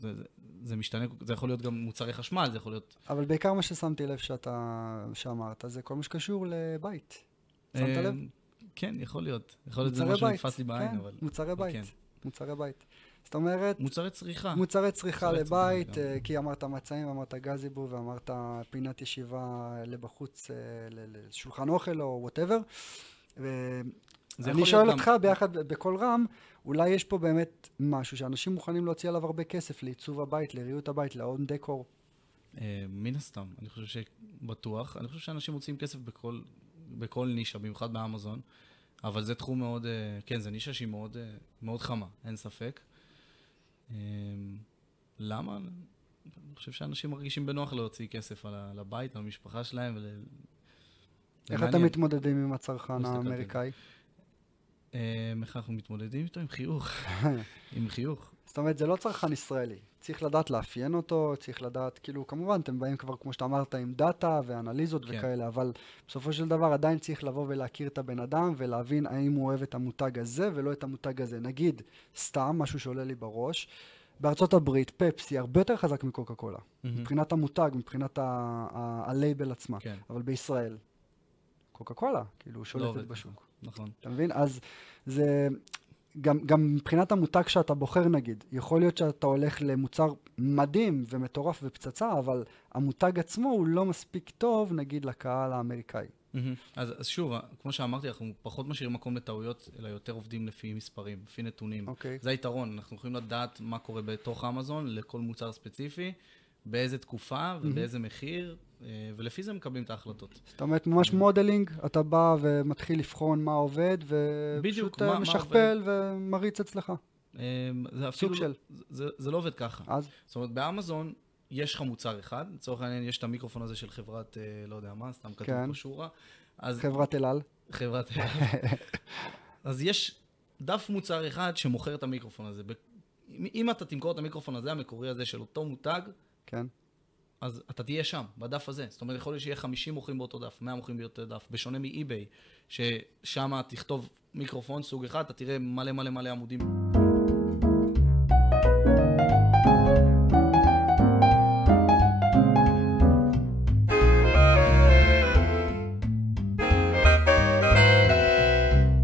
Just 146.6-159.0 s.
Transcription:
146.60 146.93 G2 medium
146.60 146.90 F3 medium
146.60 146.90 C4 soft
146.60 146.90 D#4 medium
146.94 147.14 F#2 medium
146.94 147.47 G#3 medium
146.94 147.47 A#3 medium
146.94 147.47 E4 medium
147.16 muted upright bass stroke soft
147.28 147.61 E2 loud
147.62 147.82 D#2 medium
147.62 147.81 G#3 soft
147.62 147.81 A#3 soft
147.62 147.82 E4 medium
147.83 muted upright bass stroke soft
147.95 148.28 C#2 medium
148.29 148.62 B1 medium
148.29 148.51 F#5 medium
148.52 148.63 D#5 medium
148.63 148.95 A#1 loud
148.63 148.85 B4 medium
148.85 149.28 D#3 medium
148.85 149.29 A#3 soft
148.85 149.29 C#4 medium
148.85 148.97 C#5 medium
148.97 149.28 F#1 medium
148.97 149.18 D#5 medium
149.19 149.30 F5 medium
149.29 149.62 G#1 loud
149.29 149.52 F#5 medium
149.53 149.64 G5 medium
149.63 149.75 A#1 loud
149.63 150.28 C#3 medium
149.63 150.28 G#3 soft
149.63 150.28 C4 medium
149.63 149.86 G#5 medium
149.75 149.84 G#1 medium
149.85 149.95 F1 medium
149.85 149.93 C#5 medium
149.96 150.29 C#2 loud
150.30 150.63 D#2 medium
150.30 150.84 E3 medium
150.30 150.84 G3 soft
150.30 150.84 C#4 medium
150.30 150.53 F#5 medium
150.53 150.65 G#5 medium
150.63 150.97 E2 loud
150.63 150.87 G5 medium
150.88 151.19 F#5 medium
150.98 151.31 G#2 medium
150.98 151.63 G3 medium
150.98 151.63 A#3 soft
150.98 151.63 C4 medium
151.22 151.64 G5 loud
151.31 151.64 A#2 loud
151.66 151.98 F2 medium
151.66 151.91 G3 medium
151.66 151.91 G#3 soft
151.66 151.92 D#4 medium
151.66 151.88 F5 medium
151.89 152.00 G#5 loud
151.99 152.32 G2 medium
151.99 152.21 F#5 medium
152.22 152.53 F5 medium
152.33 152.65 A#2 loud
152.33 152.97 C#3 medium
152.33 152.98 G#3 medium
152.33 152.98 C4 medium
152.56 152.98 G#5 medium
152.66 152.99 F2 loud
153.00 153.20 D#2 medium
153.00 153.25 C#3 medium
153.00 153.26 G3 soft
153.00 153.26 B3 medium
153.21 muted upright bass stroke soft
153.33 153.66 B1 loud
153.67 153.87 G#1 medium
153.89 154.20 F3 medium
153.89 154.20 C4 medium
153.89 154.20 D#4 medium
153.89 154.20 G#4 loud
153.89 muted upright bass stroke soft
154.01 154.33 A#1 loud
154.22 154.35 A#3 medium
154.22 154.34 D#4 medium
154.22 154.33 F4 medium
154.22 154.34 C5 loud
154.34 154.66 C#2 medium
154.34 154.56 C4 medium
154.34 154.54 F4 loud
154.34 154.56 A#4 loud
154.34 154.56 D#5 loud
154.55 154.89 A#3 loud
154.55 154.90 D#4 medium
154.55 154.87 F4 loud
154.55 154.89 C#5 loud
154.67 155.00 C2 medium
154.87 155.22 A3 medium
154.87 155.21 E4 medium
154.87 155.22 F4 medium
154.87 155.22 C5 loud
155.01 155.34 D2 loud
155.22 155.35 G3 medium
155.22 155.33 C4 medium
155.22 155.33 E4 medium
155.22 155.35 B4 loud
155.34 155.68 E2 loud
155.34 155.69 C4 medium
155.34 155.69 E4 medium
155.34 155.90 F4 medium
155.34 155.90 A4 medium
155.68 156.01 G2 medium
156.02 156.35 A2 medium
156.37 156.57 G2 medium
156.58 156.90 D#3 medium
156.58 156.90 A#3 medium
156.58 156.90 C4 medium
156.58 156.90 G#4 medium
156.58 muted upright bass stroke soft
156.70 157.03 F2 loud
156.92 157.04 A#3 medium
156.92 157.05 D#4 medium
156.92 157.03 G4 medium
156.92 157.05 C5 loud
157.04 157.37 D#2 medium
157.04 157.15 C4 medium
157.04 157.14 G4 medium
157.04 157.14 A#4 medium
157.04 157.14 D#5 loud
157.26 157.57 A#3 medium
157.26 157.57 D#4 medium
157.26 157.57 G4 medium
157.26 157.57 C#5 loud
157.37 157.70 G2 loud
157.61 157.72 C4 medium
157.61 157.72 G4 medium
157.61 157.72 A#4 medium
157.61 157.72 D#5 loud
157.71 158.04 G#2 loud
157.71 158.04 F#3 loud
157.71 158.04 E4 loud
157.71 158.04 B4 loud
157.71 158.04 C5 loud
158.04 158.25 E2 loud
158.04 158.91 F#4 loud
158.04 158.91 E5 loud
158.09 158.92 C4 medium
158.09 158.92 B4 medium
158.26 muted upright bass stroke soft
158.38 158.70 B1 medium
158.71 159.03 C2 loud

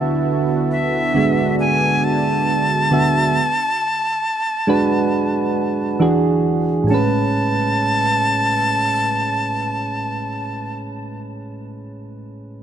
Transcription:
0.00 0.87 D3 medium
0.00 3.31 D3 medium
0.00 0.87 B3 medium
0.00 3.31 B3 medium
0.00 1.13 E4 medium
0.00 0.91 F#4 medium
0.00 3.31 F#4 medium
0.00 0.88 E5 loud
0.00 3.37 A5 medium
0.72 1.55 E5 medium
1.14 2.63 D3 medium
1.14 2.65 G#3 medium
1.14 2.64 B3 medium
1.14 3.33 D4 medium
1.14 2.64 F#4 medium
1.60 2.05 G#5 loud
2.04 6.00 A5 loud
2.91 3.35 D3 medium
2.91 3.35 B3 medium
2.91 3.36 F#4 medium
2.91 3.36 E5 medium
4.67 6.00 G#3 medium
4.67 5.99 D4 medium
4.67 6.00 F#4 medium
4.67 6.01 B4 loud
5.99 6.74 E3 medium
5.99 6.75 D4 medium
5.99 6.75 F#4 medium
5.99 6.75 G#4 loud
6.84 10.74 A2 medium
6.84 10.77 G#3 medium
6.89 10.81 C#4 medium
6.89 10.79 A5 loud
6.94 10.84 B4 medium

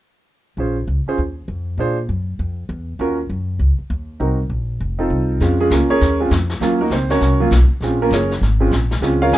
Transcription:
0.57 0.87 A#1 medium
0.57 0.75 C#4 soft
0.57 0.75 F4 soft
0.57 0.76 G#4 soft
0.57 0.76 C5 soft
0.88 1.05 C#2 medium
1.06 1.18 C#4 soft
1.06 1.18 F4 soft
1.06 1.18 G#4 soft
1.06 1.19 C5 medium
1.06 muted upright bass stroke soft
1.18 1.47 D#2 medium
1.48 1.77 F2 medium
1.78 2.08 A#2 medium
1.78 1.96 D4 medium
1.78 1.96 F4 medium
1.78 1.96 G#4 soft
1.78 1.96 C5 medium
2.09 2.38 F#2 medium
2.39 2.68 F2 medium
2.69 2.99 E2 medium
2.99 3.29 D#2 medium
2.99 3.16 C#4 medium
2.99 3.17 F4 soft
2.99 3.17 F#4 soft
2.99 3.17 A#4 medium
3.29 3.59 F#2 medium
3.59 3.77 C#2 medium
3.79 muted upright bass stroke soft
3.90 4.19 D#2 medium
4.20 4.49 C2 medium
4.20 4.37 C4 soft
4.20 4.37 D#4 soft
4.20 4.37 F#4 soft
4.20 4.38 A#4 medium
4.50 4.79 A#1 medium
4.80 5.10 F1 medium
4.99 5.38 C4 medium
4.99 5.38 D#4 soft
4.99 5.39 F4 soft
4.99 5.39 A4 medium
5.10 5.40 C2 medium
5.40 5.70 F2 medium
5.40 5.58 G#3 soft
5.40 5.58 C4 soft
5.40 5.58 C#4 soft
5.40 5.58 F4 medium
5.40 brush sweep soft
5.40 snare soft
5.60 5.72 G#3 medium
5.60 5.71 C#4 medium
5.60 5.71 F4 medium
5.60 5.71 G#4 medium
5.70 5.88 C#2 medium
5.70 5.90 A#3 soft
5.70 5.89 C#4 medium
5.70 5.90 F4 soft
5.70 5.89 A#4 medium
5.70 snare medium
5.70 hi-hat pedal soft
5.89 6.18 C#4 medium
5.89 6.18 G#4 medium
5.89 6.18 A#4 medium
5.89 6.18 C#5 medium
5.89 muted upright bass stroke soft
6.01 6.30 D#2 medium
6.01 brush sweep soft
6.01 snare soft
6.20 6.31 G#3 medium
6.20 6.31 C4 soft
6.20 6.31 C#4 soft
6.20 6.31 F4 medium
6.31 6.60 F2 medium
6.31 snare soft
6.31 hi-hat pedal medium
6.50 snare soft
6.60 6.90 D#2 medium
6.60 6.78 F#3 medium
6.60 6.78 A#3 medium
6.60 6.78 C#4 medium
6.60 6.79 F4 medium
6.60 brush sweep soft
6.60 snare soft
6.81 6.92 A#3 medium
6.81 6.92 D#4 medium
6.81 6.92 F#4 medium
6.81 6.92 A#4 medium
6.91 7.20 C#2 medium
6.91 7.10 C4 medium
6.91 7.10 C5 medium
6.91 snare soft
6.91 hi-hat pedal soft
7.10 7.39 C#4 medium
7.10 7.38 F#4 medium
7.10 7.38 A#4 medium
7.10 7.38 C#5 medium
7.10 snare soft
7.21 7.50 C2 medium
7.21 brush sweep soft
7.21 snare soft
7.40 7.51 F#3 medium
7.40 7.51 A#3 medium
7.40 7.51 C#4 medium
7.40 7.51 F4 medium
7.51 7.69 B1 medium
7.51 snare medium
7.51 hi-hat pedal soft
7.70 muted upright bass stroke soft
7.81 8.10 A#1 medium
7.81 7.99 G#3 soft
7.81 7.99 C4 soft
7.81 8.00 C#4 soft
7.81 brush sweep soft
7.81 snare soft
7.85 8.00 F4 medium
8.02 8.13 A#3 medium
8.02 8.12 C#4 medium
8.02 8.13 F4 medium
8.02 8.12 A#4 medium
8.11 8.40 F#1 medium
8.11 8.31 C#4 soft
8.11 8.31 G#4 medium
8.11 8.31 A#4 medium
8.11 8.31 C#5 medium
8.11 snare soft
8.11 hi-hat pedal soft
8.31 snare soft
8.41 8.71 G#1 medium
8.41 brush sweep soft
8.41 snare soft
8.60 8.71 G#3 medium
8.60 8.71 C4 medium
8.60 8.71 C#4 soft
8.60 8.71 F4 medium
8.71 9.01 A#1 medium
8.71 snare soft
8.71 hi-hat pedal medium
8.91 snare soft
9.01 9.31 C#2 medium
9.01 9.37 G#3 medium
9.01 9.37 C4 soft
9.01 9.37 C#4 medium
9.01 9.21 F4 medium
9.01 brush sweep soft
9.01 snare soft
9.22 9.33 F4 medium
9.22 9.33 A#4 medium
9.22 9.33 C#5 medium
9.22 9.33 F5 medium
9.32 9.37 D#2 medium
9.32 9.37 C#5 medium
9.32 9.37 F5 medium
9.32 9.37 G#5 medium
9.32 snare soft
9.32 hi-hat pedal soft

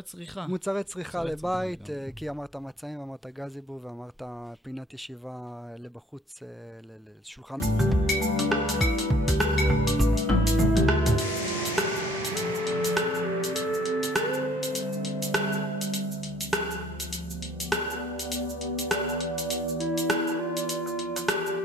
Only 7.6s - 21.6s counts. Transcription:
7.60 7.85 A1 medium
7.60 11.18 G3 medium
7.60 7.79 A3 medium
7.60 12.07 D4 medium
7.60 12.15 B4 medium
7.60 8.81 F5 medium
7.60 cabasa medium
7.79 7.91 G4 loud
7.79 darbuka ka medium
7.79 darbuka dum medium
7.79 cabasa soft
7.92 8.76 D2 medium
7.92 kick medium
8.09 8.21 G4 medium
8.09 open hi-hat medium
8.09 cabasa medium
8.09 claves medium
8.22 8.38 A3 medium
8.22 cabasa medium
8.39 8.50 D4 loud
8.39 open hi-hat soft
8.39 darbuka ka medium
8.39 cabasa soft
8.51 8.68 D4 medium
8.51 cross-stick medium
8.51 darbuka ka medium
8.69 open hi-hat medium
8.69 darbuka tek medium
8.69 cabasa medium
8.81 8.91 E4 loud
8.81 kick loud
8.81 cabasa medium
8.81 claves medium
8.98 open hi-hat soft
8.98 darbuka ka medium
8.98 cabasa soft
9.10 9.27 A3 medium
9.10 kick medium
9.10 darbuka dum medium
9.28 9.70 D2 loud
9.28 9.40 G4 loud
9.28 kick medium
9.28 open hi-hat medium
9.28 darbuka ka medium
9.28 darbuka tek medium
9.28 cabasa medium
9.39 12.01 E5 medium
9.39 cross-stick medium
9.39 cabasa medium
9.58 9.69 G4 medium
9.58 cabasa soft
9.58 claves medium
9.70 9.93 A1 medium
9.70 9.86 A3 loud
9.70 darbuka tek medium
9.70 darbuka dum loud
9.87 9.98 D4 loud
9.87 open hi-hat medium
9.87 cabasa medium
9.99 10.12 A1 medium
9.99 10.16 D4 loud
9.99 cabasa medium
10.17 open hi-hat soft
10.17 cabasa soft
10.29 10.89 A1 medium
10.29 10.90 E4 loud
10.29 10.39 E4 loud
10.29 high tom medium
10.29 darbuka tek medium
10.47 open hi-hat medium
10.47 cabasa medium
10.59 10.75 A3 medium
10.59 mid tom medium
10.59 cabasa medium
10.76 10.88 G4 loud
10.76 open hi-hat soft
10.76 mid tom medium
10.76 cabasa soft
10.88 11.12 D2 medium
10.88 11.46 F4 medium
10.88 cross-stick medium
11.06 11.17 G4 medium
11.06 mid tom medium
11.06 open hi-hat medium
11.06 cabasa medium
11.18 13.56 F3 medium
11.18 open hi-hat soft
11.18 downlifter medium
11.18 cabasa soft
11.36 15.93 C4 medium
11.36 16.90 A4 medium
11.36 cabasa soft
11.47 11.78 F4 medium
11.47 open hi-hat soft
11.65 open hi-hat soft
11.65 cabasa medium
11.76 12.36 G4 medium
11.76 cross-stick medium
11.76 open hi-hat soft
11.76 cabasa soft
11.90 14.52 D5 medium
11.96 cabasa soft
12.25 open hi-hat soft
12.25 cabasa medium
12.35 13.26 A4 medium
12.35 open hi-hat medium
12.35 cabasa medium
12.55 cabasa soft
12.67 open hi-hat soft
12.84 open hi-hat soft
12.84 cabasa medium
12.97 cross-stick medium
12.97 open hi-hat soft
12.97 cabasa soft
13.15 cabasa soft
13.24 13.55 G4 medium
13.44 open hi-hat soft
13.44 cabasa medium
13.55 15.94 D3 medium
13.55 14.16 A4 medium
13.55 open hi-hat soft
13.55 cabasa soft
13.74 cabasa soft
13.78 15.94 G3 medium
13.85 open hi-hat soft
14.03 open hi-hat soft
14.03 cabasa medium
14.15 15.04 C5 medium
14.15 cross-stick medium
14.15 open hi-hat soft
14.15 cabasa soft
14.22 16.80 E5 medium
14.34 cabasa soft
14.63 open hi-hat soft
14.63 cabasa medium
14.75 open hi-hat soft
14.75 cabasa soft
14.93 cabasa soft
15.05 open hi-hat soft
15.22 open hi-hat soft
15.22 cabasa medium
15.34 cross-stick medium
15.34 open hi-hat soft
15.34 cabasa medium
15.52 cabasa soft
15.81 open hi-hat soft
15.81 cabasa medium
15.94 20.69 D2 medium
15.94 open hi-hat soft
15.94 cabasa medium
16.00 18.31 F3 medium
16.11 cabasa soft
16.23 open hi-hat soft
16.39 21.65 G4 medium
16.39 open hi-hat soft
16.39 cabasa medium
16.49 20.69 B3 medium
16.53 21.65 D5 medium
16.53 cross-stick medium
16.53 open hi-hat soft
16.53 cabasa soft
16.71 cabasa soft
17.00 open hi-hat soft
17.00 cabasa medium
17.13 open hi-hat soft
17.13 cabasa medium
17.30 cabasa soft
17.42 open hi-hat soft
17.60 open hi-hat soft
17.60 cabasa medium
17.72 cross-stick medium
17.72 open hi-hat soft
17.72 cabasa soft
17.90 cabasa soft
18.19 open hi-hat soft
18.19 cabasa medium
18.32 open hi-hat soft
18.32 cabasa medium
18.48 20.69 E3 medium
18.48 cabasa soft
18.61 open hi-hat soft
18.79 open hi-hat soft
18.79 cabasa medium
18.91 cross-stick medium
18.91 open hi-hat soft
18.91 cabasa soft
19.09 cabasa soft
19.21 open hi-hat soft
19.38 open hi-hat soft
19.38 cabasa medium
19.50 open hi-hat soft
19.50 cabasa soft
19.68 cabasa soft
19.79 20.40 E4 medium
19.79 open hi-hat soft
19.98 open hi-hat soft
19.98 cabasa medium
20.10 cross-stick medium
20.10 open hi-hat soft
20.10 cabasa soft
20.28 cabasa soft
20.39 21.30 F4 medium
20.57 open hi-hat soft
20.57 cabasa medium
20.69 21.65 F3 medium
20.69 open hi-hat soft
20.69 cabasa medium
20.86 darbuka ka soft
20.86 cabasa soft
20.91 21.65 C4 medium
20.99 open hi-hat soft
21.16 open hi-hat soft
21.16 darbuka ka soft
21.16 darbuka tek medium
21.16 cabasa medium
21.21 21.65 A4 medium
21.28 21.65 G4 medium
21.28 cross-stick medium
21.28 open hi-hat soft
21.28 cabasa soft
21.46 cabasa soft

